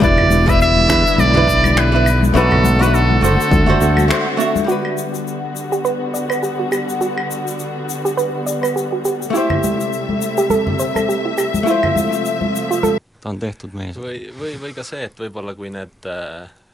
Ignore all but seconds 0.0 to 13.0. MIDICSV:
0, 0, Header, 1, 7, 480
1, 0, Start_track
1, 0, Key_signature, 1, "major"
1, 0, Tempo, 582524
1, 16, Time_signature, 4, 2, 24, 8
1, 10696, End_track
2, 0, Start_track
2, 0, Title_t, "Muted trumpet"
2, 0, Program_c, 0, 59
2, 33, Note_on_c, 0, 74, 102
2, 410, Note_on_c, 0, 76, 95
2, 422, Note_off_c, 0, 74, 0
2, 504, Note_off_c, 0, 76, 0
2, 512, Note_on_c, 0, 76, 114
2, 989, Note_on_c, 0, 74, 102
2, 1001, Note_off_c, 0, 76, 0
2, 1471, Note_on_c, 0, 71, 89
2, 1483, Note_off_c, 0, 74, 0
2, 1841, Note_off_c, 0, 71, 0
2, 1951, Note_on_c, 0, 69, 94
2, 2325, Note_on_c, 0, 71, 83
2, 2337, Note_off_c, 0, 69, 0
2, 2427, Note_on_c, 0, 69, 88
2, 2439, Note_off_c, 0, 71, 0
2, 2662, Note_off_c, 0, 69, 0
2, 2667, Note_on_c, 0, 69, 88
2, 3349, Note_off_c, 0, 69, 0
2, 10696, End_track
3, 0, Start_track
3, 0, Title_t, "Synth arpeggio sound"
3, 0, Program_c, 1, 84
3, 3857, Note_on_c, 1, 66, 97
3, 3980, Note_off_c, 1, 66, 0
3, 4714, Note_on_c, 1, 67, 88
3, 4812, Note_off_c, 1, 67, 0
3, 4818, Note_on_c, 1, 71, 94
3, 4940, Note_off_c, 1, 71, 0
3, 5057, Note_on_c, 1, 74, 65
3, 5187, Note_off_c, 1, 74, 0
3, 5193, Note_on_c, 1, 71, 70
3, 5286, Note_off_c, 1, 71, 0
3, 5296, Note_on_c, 1, 67, 69
3, 5419, Note_off_c, 1, 67, 0
3, 5432, Note_on_c, 1, 66, 68
3, 5488, Note_off_c, 1, 66, 0
3, 5536, Note_on_c, 1, 67, 68
3, 5659, Note_off_c, 1, 67, 0
3, 5775, Note_on_c, 1, 66, 87
3, 5899, Note_off_c, 1, 66, 0
3, 6633, Note_on_c, 1, 67, 84
3, 6731, Note_off_c, 1, 67, 0
3, 6735, Note_on_c, 1, 71, 95
3, 6859, Note_off_c, 1, 71, 0
3, 6974, Note_on_c, 1, 74, 68
3, 7105, Note_off_c, 1, 74, 0
3, 7114, Note_on_c, 1, 71, 74
3, 7206, Note_off_c, 1, 71, 0
3, 7217, Note_on_c, 1, 67, 64
3, 7340, Note_off_c, 1, 67, 0
3, 7353, Note_on_c, 1, 66, 67
3, 7409, Note_off_c, 1, 66, 0
3, 7458, Note_on_c, 1, 67, 70
3, 7580, Note_off_c, 1, 67, 0
3, 7696, Note_on_c, 1, 64, 91
3, 7820, Note_off_c, 1, 64, 0
3, 8551, Note_on_c, 1, 67, 93
3, 8650, Note_off_c, 1, 67, 0
3, 8655, Note_on_c, 1, 69, 101
3, 8779, Note_off_c, 1, 69, 0
3, 8895, Note_on_c, 1, 72, 67
3, 9026, Note_off_c, 1, 72, 0
3, 9032, Note_on_c, 1, 69, 76
3, 9125, Note_off_c, 1, 69, 0
3, 9135, Note_on_c, 1, 67, 70
3, 9259, Note_off_c, 1, 67, 0
3, 9273, Note_on_c, 1, 64, 73
3, 9329, Note_off_c, 1, 64, 0
3, 9374, Note_on_c, 1, 67, 71
3, 9498, Note_off_c, 1, 67, 0
3, 9615, Note_on_c, 1, 64, 91
3, 9739, Note_off_c, 1, 64, 0
3, 10470, Note_on_c, 1, 65, 89
3, 10570, Note_off_c, 1, 65, 0
3, 10573, Note_on_c, 1, 69, 100
3, 10696, Note_off_c, 1, 69, 0
3, 10696, End_track
4, 0, Start_track
4, 0, Title_t, "Hollow-body jazz guitar"
4, 0, Program_c, 2, 26
4, 1, Note_on_c, 2, 55, 89
4, 11, Note_on_c, 2, 62, 80
4, 22, Note_on_c, 2, 64, 85
4, 30, Note_on_c, 2, 71, 99
4, 353, Note_off_c, 2, 55, 0
4, 358, Note_off_c, 2, 62, 0
4, 363, Note_off_c, 2, 64, 0
4, 367, Note_off_c, 2, 71, 0
4, 379, Note_on_c, 2, 55, 84
4, 390, Note_on_c, 2, 62, 76
4, 398, Note_on_c, 2, 64, 76
4, 409, Note_on_c, 2, 71, 92
4, 705, Note_off_c, 2, 55, 0
4, 710, Note_off_c, 2, 62, 0
4, 714, Note_off_c, 2, 64, 0
4, 720, Note_off_c, 2, 71, 0
4, 722, Note_on_c, 2, 55, 69
4, 732, Note_on_c, 2, 62, 68
4, 741, Note_on_c, 2, 64, 60
4, 752, Note_on_c, 2, 71, 78
4, 1073, Note_off_c, 2, 55, 0
4, 1078, Note_off_c, 2, 62, 0
4, 1083, Note_off_c, 2, 64, 0
4, 1088, Note_off_c, 2, 71, 0
4, 1101, Note_on_c, 2, 55, 85
4, 1109, Note_on_c, 2, 62, 80
4, 1120, Note_on_c, 2, 64, 74
4, 1131, Note_on_c, 2, 71, 97
4, 1554, Note_off_c, 2, 55, 0
4, 1558, Note_off_c, 2, 62, 0
4, 1564, Note_off_c, 2, 64, 0
4, 1569, Note_off_c, 2, 71, 0
4, 1583, Note_on_c, 2, 55, 73
4, 1591, Note_on_c, 2, 62, 61
4, 1602, Note_on_c, 2, 64, 64
4, 1613, Note_on_c, 2, 71, 81
4, 1688, Note_off_c, 2, 55, 0
4, 1692, Note_off_c, 2, 62, 0
4, 1698, Note_off_c, 2, 64, 0
4, 1703, Note_off_c, 2, 71, 0
4, 1925, Note_on_c, 2, 57, 89
4, 1937, Note_on_c, 2, 62, 83
4, 1946, Note_on_c, 2, 66, 85
4, 1955, Note_on_c, 2, 71, 108
4, 2275, Note_off_c, 2, 57, 0
4, 2281, Note_off_c, 2, 62, 0
4, 2285, Note_off_c, 2, 66, 0
4, 2290, Note_off_c, 2, 71, 0
4, 2301, Note_on_c, 2, 57, 88
4, 2311, Note_on_c, 2, 62, 75
4, 2321, Note_on_c, 2, 66, 76
4, 2330, Note_on_c, 2, 71, 97
4, 2626, Note_off_c, 2, 57, 0
4, 2630, Note_off_c, 2, 62, 0
4, 2635, Note_off_c, 2, 66, 0
4, 2640, Note_off_c, 2, 71, 0
4, 2645, Note_on_c, 2, 57, 69
4, 2654, Note_on_c, 2, 62, 63
4, 2665, Note_on_c, 2, 66, 61
4, 2674, Note_on_c, 2, 72, 77
4, 2995, Note_off_c, 2, 57, 0
4, 2999, Note_off_c, 2, 62, 0
4, 3005, Note_off_c, 2, 66, 0
4, 3009, Note_off_c, 2, 72, 0
4, 3019, Note_on_c, 2, 57, 89
4, 3027, Note_on_c, 2, 62, 75
4, 3037, Note_on_c, 2, 66, 81
4, 3047, Note_on_c, 2, 72, 94
4, 3348, Note_off_c, 2, 57, 0
4, 3353, Note_off_c, 2, 62, 0
4, 3358, Note_off_c, 2, 66, 0
4, 3362, Note_off_c, 2, 72, 0
4, 3362, Note_on_c, 2, 57, 69
4, 3371, Note_on_c, 2, 62, 64
4, 3380, Note_on_c, 2, 66, 65
4, 3391, Note_on_c, 2, 72, 79
4, 3502, Note_off_c, 2, 57, 0
4, 3507, Note_off_c, 2, 62, 0
4, 3511, Note_off_c, 2, 66, 0
4, 3517, Note_off_c, 2, 72, 0
4, 3603, Note_on_c, 2, 57, 77
4, 3613, Note_on_c, 2, 62, 71
4, 3622, Note_on_c, 2, 66, 69
4, 3632, Note_on_c, 2, 76, 78
4, 3825, Note_off_c, 2, 57, 0
4, 3826, Note_on_c, 2, 55, 63
4, 3830, Note_off_c, 2, 62, 0
4, 3834, Note_off_c, 2, 66, 0
4, 3840, Note_off_c, 2, 76, 0
4, 3846, Note_on_c, 2, 62, 56
4, 3866, Note_on_c, 2, 66, 57
4, 3885, Note_on_c, 2, 71, 73
4, 7657, Note_off_c, 2, 55, 0
4, 7662, Note_off_c, 2, 62, 0
4, 7665, Note_on_c, 2, 57, 63
4, 7677, Note_off_c, 2, 66, 0
4, 7686, Note_off_c, 2, 71, 0
4, 7686, Note_on_c, 2, 64, 57
4, 7705, Note_on_c, 2, 67, 60
4, 7724, Note_on_c, 2, 72, 69
4, 9576, Note_off_c, 2, 57, 0
4, 9585, Note_on_c, 2, 57, 64
4, 9586, Note_off_c, 2, 64, 0
4, 9596, Note_off_c, 2, 67, 0
4, 9605, Note_on_c, 2, 64, 58
4, 9606, Note_off_c, 2, 72, 0
4, 9624, Note_on_c, 2, 65, 61
4, 9644, Note_on_c, 2, 72, 75
4, 10696, Note_off_c, 2, 57, 0
4, 10696, Note_off_c, 2, 64, 0
4, 10696, Note_off_c, 2, 65, 0
4, 10696, Note_off_c, 2, 72, 0
4, 10696, End_track
5, 0, Start_track
5, 0, Title_t, "String section"
5, 0, Program_c, 3, 48
5, 0, Note_on_c, 3, 55, 62
5, 0, Note_on_c, 3, 59, 63
5, 16, Note_on_c, 3, 50, 69
5, 16, Note_on_c, 3, 64, 78
5, 1902, Note_off_c, 3, 55, 0
5, 1917, Note_off_c, 3, 50, 0
5, 1917, Note_off_c, 3, 64, 0
5, 1936, Note_on_c, 3, 57, 69
5, 1938, Note_on_c, 3, 50, 77
5, 1938, Note_on_c, 3, 66, 81
5, 2864, Note_off_c, 3, 59, 0
5, 2895, Note_on_c, 3, 60, 61
5, 3837, Note_off_c, 3, 57, 0
5, 3838, Note_off_c, 3, 50, 0
5, 3838, Note_off_c, 3, 66, 0
5, 3846, Note_off_c, 3, 60, 0
5, 3855, Note_on_c, 3, 50, 61
5, 3856, Note_on_c, 3, 59, 54
5, 3856, Note_on_c, 3, 66, 62
5, 3857, Note_on_c, 3, 55, 56
5, 7663, Note_off_c, 3, 50, 0
5, 7663, Note_off_c, 3, 59, 0
5, 7663, Note_off_c, 3, 66, 0
5, 7664, Note_off_c, 3, 55, 0
5, 7693, Note_on_c, 3, 48, 61
5, 7694, Note_on_c, 3, 57, 59
5, 7694, Note_on_c, 3, 76, 73
5, 7695, Note_on_c, 3, 55, 61
5, 9596, Note_off_c, 3, 48, 0
5, 9596, Note_off_c, 3, 55, 0
5, 9614, Note_on_c, 3, 48, 60
5, 9614, Note_on_c, 3, 53, 59
5, 10696, Note_off_c, 3, 48, 0
5, 10696, Note_off_c, 3, 53, 0
5, 10696, Note_off_c, 3, 57, 0
5, 10696, Note_off_c, 3, 76, 0
5, 10696, End_track
6, 0, Start_track
6, 0, Title_t, "Fingered electric bass"
6, 0, Program_c, 4, 33
6, 17, Note_on_c, 4, 28, 94
6, 704, Note_off_c, 4, 28, 0
6, 736, Note_on_c, 4, 40, 77
6, 846, Note_off_c, 4, 40, 0
6, 974, Note_on_c, 4, 35, 89
6, 1902, Note_off_c, 4, 35, 0
6, 1935, Note_on_c, 4, 35, 102
6, 2623, Note_off_c, 4, 35, 0
6, 2656, Note_on_c, 4, 30, 80
6, 2766, Note_off_c, 4, 30, 0
6, 2897, Note_on_c, 4, 38, 88
6, 3006, Note_off_c, 4, 38, 0
6, 3137, Note_on_c, 4, 38, 72
6, 3377, Note_off_c, 4, 38, 0
6, 10696, End_track
7, 0, Start_track
7, 0, Title_t, "Drums"
7, 16, Note_on_c, 9, 36, 92
7, 27, Note_on_c, 9, 82, 43
7, 98, Note_off_c, 9, 36, 0
7, 109, Note_off_c, 9, 82, 0
7, 145, Note_on_c, 9, 64, 84
7, 149, Note_on_c, 9, 75, 69
7, 227, Note_off_c, 9, 64, 0
7, 231, Note_off_c, 9, 75, 0
7, 248, Note_on_c, 9, 63, 72
7, 256, Note_on_c, 9, 82, 79
7, 330, Note_off_c, 9, 63, 0
7, 339, Note_off_c, 9, 82, 0
7, 393, Note_on_c, 9, 36, 93
7, 402, Note_on_c, 9, 82, 49
7, 475, Note_off_c, 9, 36, 0
7, 485, Note_off_c, 9, 82, 0
7, 503, Note_on_c, 9, 82, 53
7, 585, Note_off_c, 9, 82, 0
7, 628, Note_on_c, 9, 63, 61
7, 710, Note_off_c, 9, 63, 0
7, 736, Note_on_c, 9, 36, 91
7, 740, Note_on_c, 9, 26, 76
7, 745, Note_on_c, 9, 82, 72
7, 818, Note_off_c, 9, 36, 0
7, 823, Note_off_c, 9, 26, 0
7, 827, Note_off_c, 9, 82, 0
7, 882, Note_on_c, 9, 82, 54
7, 964, Note_off_c, 9, 82, 0
7, 975, Note_on_c, 9, 63, 75
7, 984, Note_on_c, 9, 82, 49
7, 1058, Note_off_c, 9, 63, 0
7, 1066, Note_off_c, 9, 82, 0
7, 1109, Note_on_c, 9, 64, 79
7, 1192, Note_off_c, 9, 64, 0
7, 1216, Note_on_c, 9, 36, 55
7, 1230, Note_on_c, 9, 82, 74
7, 1298, Note_off_c, 9, 36, 0
7, 1312, Note_off_c, 9, 82, 0
7, 1352, Note_on_c, 9, 75, 81
7, 1354, Note_on_c, 9, 63, 52
7, 1363, Note_on_c, 9, 82, 53
7, 1434, Note_off_c, 9, 75, 0
7, 1436, Note_off_c, 9, 63, 0
7, 1445, Note_off_c, 9, 82, 0
7, 1459, Note_on_c, 9, 26, 66
7, 1465, Note_on_c, 9, 82, 47
7, 1541, Note_off_c, 9, 26, 0
7, 1548, Note_off_c, 9, 82, 0
7, 1699, Note_on_c, 9, 75, 78
7, 1706, Note_on_c, 9, 82, 79
7, 1782, Note_off_c, 9, 75, 0
7, 1788, Note_off_c, 9, 82, 0
7, 1835, Note_on_c, 9, 63, 79
7, 1846, Note_on_c, 9, 82, 52
7, 1917, Note_off_c, 9, 63, 0
7, 1929, Note_off_c, 9, 82, 0
7, 1948, Note_on_c, 9, 82, 42
7, 2031, Note_off_c, 9, 82, 0
7, 2068, Note_on_c, 9, 64, 84
7, 2076, Note_on_c, 9, 75, 67
7, 2150, Note_off_c, 9, 64, 0
7, 2158, Note_off_c, 9, 75, 0
7, 2172, Note_on_c, 9, 63, 82
7, 2184, Note_on_c, 9, 82, 77
7, 2255, Note_off_c, 9, 63, 0
7, 2267, Note_off_c, 9, 82, 0
7, 2329, Note_on_c, 9, 82, 58
7, 2412, Note_off_c, 9, 82, 0
7, 2427, Note_on_c, 9, 82, 49
7, 2509, Note_off_c, 9, 82, 0
7, 2561, Note_on_c, 9, 63, 65
7, 2644, Note_off_c, 9, 63, 0
7, 2671, Note_on_c, 9, 82, 85
7, 2753, Note_off_c, 9, 82, 0
7, 2808, Note_on_c, 9, 82, 59
7, 2890, Note_off_c, 9, 82, 0
7, 2896, Note_on_c, 9, 36, 94
7, 2904, Note_on_c, 9, 63, 88
7, 2905, Note_on_c, 9, 82, 44
7, 2979, Note_off_c, 9, 36, 0
7, 2987, Note_off_c, 9, 63, 0
7, 2987, Note_off_c, 9, 82, 0
7, 3044, Note_on_c, 9, 64, 85
7, 3127, Note_off_c, 9, 64, 0
7, 3142, Note_on_c, 9, 82, 77
7, 3225, Note_off_c, 9, 82, 0
7, 3270, Note_on_c, 9, 75, 76
7, 3275, Note_on_c, 9, 63, 62
7, 3285, Note_on_c, 9, 82, 50
7, 3353, Note_off_c, 9, 75, 0
7, 3358, Note_off_c, 9, 63, 0
7, 3368, Note_off_c, 9, 82, 0
7, 3383, Note_on_c, 9, 26, 78
7, 3392, Note_on_c, 9, 82, 49
7, 3465, Note_off_c, 9, 26, 0
7, 3475, Note_off_c, 9, 82, 0
7, 3627, Note_on_c, 9, 82, 80
7, 3709, Note_off_c, 9, 82, 0
7, 3755, Note_on_c, 9, 63, 90
7, 3760, Note_on_c, 9, 82, 54
7, 3838, Note_off_c, 9, 63, 0
7, 3842, Note_off_c, 9, 82, 0
7, 3863, Note_on_c, 9, 82, 43
7, 3945, Note_off_c, 9, 82, 0
7, 3996, Note_on_c, 9, 75, 62
7, 4078, Note_off_c, 9, 75, 0
7, 4103, Note_on_c, 9, 82, 73
7, 4185, Note_off_c, 9, 82, 0
7, 4240, Note_on_c, 9, 82, 47
7, 4322, Note_off_c, 9, 82, 0
7, 4347, Note_on_c, 9, 82, 43
7, 4429, Note_off_c, 9, 82, 0
7, 4583, Note_on_c, 9, 82, 69
7, 4665, Note_off_c, 9, 82, 0
7, 4718, Note_on_c, 9, 82, 45
7, 4801, Note_off_c, 9, 82, 0
7, 4822, Note_on_c, 9, 82, 43
7, 4904, Note_off_c, 9, 82, 0
7, 5068, Note_on_c, 9, 82, 75
7, 5150, Note_off_c, 9, 82, 0
7, 5189, Note_on_c, 9, 75, 70
7, 5205, Note_on_c, 9, 82, 52
7, 5272, Note_off_c, 9, 75, 0
7, 5288, Note_off_c, 9, 82, 0
7, 5301, Note_on_c, 9, 82, 46
7, 5383, Note_off_c, 9, 82, 0
7, 5539, Note_on_c, 9, 75, 61
7, 5541, Note_on_c, 9, 82, 68
7, 5621, Note_off_c, 9, 75, 0
7, 5623, Note_off_c, 9, 82, 0
7, 5680, Note_on_c, 9, 82, 48
7, 5762, Note_off_c, 9, 82, 0
7, 5779, Note_on_c, 9, 82, 42
7, 5861, Note_off_c, 9, 82, 0
7, 5913, Note_on_c, 9, 75, 64
7, 5995, Note_off_c, 9, 75, 0
7, 6024, Note_on_c, 9, 82, 83
7, 6106, Note_off_c, 9, 82, 0
7, 6160, Note_on_c, 9, 82, 56
7, 6243, Note_off_c, 9, 82, 0
7, 6256, Note_on_c, 9, 82, 49
7, 6339, Note_off_c, 9, 82, 0
7, 6506, Note_on_c, 9, 82, 69
7, 6588, Note_off_c, 9, 82, 0
7, 6642, Note_on_c, 9, 82, 49
7, 6724, Note_off_c, 9, 82, 0
7, 6744, Note_on_c, 9, 82, 45
7, 6827, Note_off_c, 9, 82, 0
7, 6982, Note_on_c, 9, 82, 75
7, 7064, Note_off_c, 9, 82, 0
7, 7112, Note_on_c, 9, 75, 55
7, 7124, Note_on_c, 9, 82, 49
7, 7194, Note_off_c, 9, 75, 0
7, 7206, Note_off_c, 9, 82, 0
7, 7229, Note_on_c, 9, 82, 42
7, 7311, Note_off_c, 9, 82, 0
7, 7459, Note_on_c, 9, 82, 66
7, 7541, Note_off_c, 9, 82, 0
7, 7600, Note_on_c, 9, 82, 52
7, 7682, Note_off_c, 9, 82, 0
7, 7704, Note_on_c, 9, 82, 43
7, 7786, Note_off_c, 9, 82, 0
7, 7828, Note_on_c, 9, 64, 80
7, 7830, Note_on_c, 9, 75, 55
7, 7910, Note_off_c, 9, 64, 0
7, 7912, Note_off_c, 9, 75, 0
7, 7941, Note_on_c, 9, 82, 76
7, 7942, Note_on_c, 9, 63, 78
7, 8023, Note_off_c, 9, 82, 0
7, 8024, Note_off_c, 9, 63, 0
7, 8079, Note_on_c, 9, 82, 50
7, 8161, Note_off_c, 9, 82, 0
7, 8182, Note_on_c, 9, 82, 41
7, 8264, Note_off_c, 9, 82, 0
7, 8313, Note_on_c, 9, 63, 59
7, 8396, Note_off_c, 9, 63, 0
7, 8419, Note_on_c, 9, 82, 77
7, 8501, Note_off_c, 9, 82, 0
7, 8549, Note_on_c, 9, 82, 52
7, 8632, Note_off_c, 9, 82, 0
7, 8652, Note_on_c, 9, 63, 83
7, 8658, Note_on_c, 9, 82, 43
7, 8734, Note_off_c, 9, 63, 0
7, 8740, Note_off_c, 9, 82, 0
7, 8790, Note_on_c, 9, 64, 81
7, 8872, Note_off_c, 9, 64, 0
7, 8896, Note_on_c, 9, 82, 69
7, 8978, Note_off_c, 9, 82, 0
7, 9028, Note_on_c, 9, 63, 56
7, 9033, Note_on_c, 9, 75, 58
7, 9036, Note_on_c, 9, 82, 53
7, 9110, Note_off_c, 9, 63, 0
7, 9115, Note_off_c, 9, 75, 0
7, 9118, Note_off_c, 9, 82, 0
7, 9147, Note_on_c, 9, 82, 47
7, 9229, Note_off_c, 9, 82, 0
7, 9379, Note_on_c, 9, 82, 75
7, 9380, Note_on_c, 9, 75, 62
7, 9461, Note_off_c, 9, 82, 0
7, 9462, Note_off_c, 9, 75, 0
7, 9511, Note_on_c, 9, 63, 84
7, 9516, Note_on_c, 9, 82, 51
7, 9593, Note_off_c, 9, 63, 0
7, 9598, Note_off_c, 9, 82, 0
7, 9618, Note_on_c, 9, 82, 48
7, 9700, Note_off_c, 9, 82, 0
7, 9749, Note_on_c, 9, 75, 63
7, 9753, Note_on_c, 9, 64, 76
7, 9831, Note_off_c, 9, 75, 0
7, 9836, Note_off_c, 9, 64, 0
7, 9854, Note_on_c, 9, 63, 78
7, 9868, Note_on_c, 9, 82, 85
7, 9936, Note_off_c, 9, 63, 0
7, 9951, Note_off_c, 9, 82, 0
7, 9995, Note_on_c, 9, 82, 48
7, 10077, Note_off_c, 9, 82, 0
7, 10098, Note_on_c, 9, 82, 48
7, 10180, Note_off_c, 9, 82, 0
7, 10228, Note_on_c, 9, 63, 65
7, 10310, Note_off_c, 9, 63, 0
7, 10348, Note_on_c, 9, 82, 73
7, 10431, Note_off_c, 9, 82, 0
7, 10481, Note_on_c, 9, 82, 49
7, 10563, Note_off_c, 9, 82, 0
7, 10574, Note_on_c, 9, 63, 82
7, 10584, Note_on_c, 9, 82, 46
7, 10657, Note_off_c, 9, 63, 0
7, 10666, Note_off_c, 9, 82, 0
7, 10696, End_track
0, 0, End_of_file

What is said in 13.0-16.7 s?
ta on tehtud mees. või, või, või ka see, et võib-olla kui need äh,